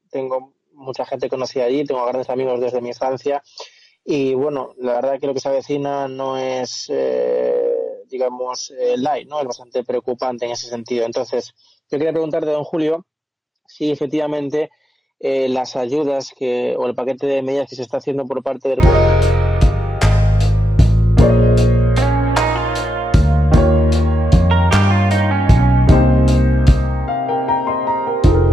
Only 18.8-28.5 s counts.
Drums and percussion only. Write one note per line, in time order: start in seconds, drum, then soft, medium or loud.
18.83 kick loud
18.83 crash medium
19.22 closed hi-hat medium
19.61 kick medium
19.61 closed hi-hat medium
20.01 clap loud
20.01 closed hi-hat medium
20.40 closed hi-hat medium
20.79 kick medium
20.79 closed hi-hat medium
21.18 kick loud
21.18 closed hi-hat medium
21.57 closed hi-hat medium
21.96 closed hi-hat medium
22.36 clap loud
22.36 closed hi-hat medium
22.75 closed hi-hat medium
23.14 kick medium
23.14 closed hi-hat medium
23.54 kick loud
23.54 closed hi-hat medium
23.92 closed hi-hat medium
24.32 kick medium
24.32 closed hi-hat medium
24.72 clap loud
24.72 closed hi-hat medium
25.11 closed hi-hat medium
25.49 kick loud
25.49 closed hi-hat medium
25.89 kick loud
25.89 closed hi-hat medium
26.28 closed hi-hat medium
26.67 kick medium
26.67 closed hi-hat medium
28.24 kick medium
28.24 closed hi-hat medium